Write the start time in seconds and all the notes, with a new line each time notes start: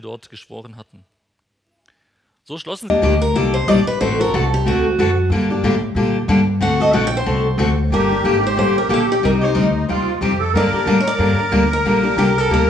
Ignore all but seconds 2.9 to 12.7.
Already playing: D#2 D#5
2.90 A#3 D4 G4
3.02 D2 D#3 G3 A#3 D4 G4
3.22 A#4
3.34 C2 D#3 G3 A#3 D4 G4 A4
3.54 C5
3.68 A#1 D#3 G3 A#3 D4 G4 D5
3.87 B4, muted upright bass stroke
4.00 A1 D3 A3 C4 F#4 A4 C5
4.20 C4 F#4 A4 A#4
4.34 C2 D3 A3 C4 F#4 A4
4.54 G4
4.66 D2 D3 A3 C4 F#4 A4
4.98 F#2 D3 A3 C4 F#4 A4
5.30 G2 D3 G3 A#3 D4 G4
5.50 A#3 D4 G4
5.63 A2 D3 G3 A#3 D4 G4
5.95 A#2 D3 G3 A#3 D4 G4
6.28 G2 D3 G3 A#3 D4 G4
6.61 D2 D3 A3 C4 F#4 A4 F#5
6.80 C4 F#4 A4 D#5
6.93 A#1 D3 A3 C4 F#4 A4 F#5
7.07 G5
7.17 C5
7.26 C2 D3 A3 C4 F#4 A4
7.58 D2 D3 A3 C4 F#4 A4
7.90 G1 D3 G3 A#3 D4 G4 A#4
8.10 A#3 D4 G4
8.24 G#1 D3 G3 A#3 D4 G4
8.47 C5
8.57 A1 D3 G3 A#3 D4 G4 C5
8.78 A#4
8.89 A#1 D3 G3 A#3 D4 G4
8.94 A4
9.12 G4
9.23 C2 C3 G3 C4 D#4 G4 A#4
9.41 C4 D#4 G4 C5
9.55 D2 C3 G3 C4 D#4 G4
9.89 D#2 C3 G3 C4 D#4 F4 G4
10.21 F2 C3 G3 C4 D#4 G4
10.39 A4
10.53 G2 D3 G3 A#3 D4 G4 A#4 D5
10.72 A#3 D4 G4, muted upright bass stroke
10.86 A2 D3 G3 A#3 D4 G4
11.00 C#5
11.07 D5
11.18 G2 D3 G3 A#3 D4 G4
11.51 D2 D3 G3 A#3 D4 G4
11.73 A#4
11.84 A#1 D3 G3 A#3 D4 G4
12.03 A#3 D4 G4
12.16 C2 D3 G3 A#3 D4 G4
12.38 A4
12.49 D2 D3 G3 A#3 D4 G4
12.54 A#4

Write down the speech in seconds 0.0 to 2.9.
dort geschworen hatten. So schlossen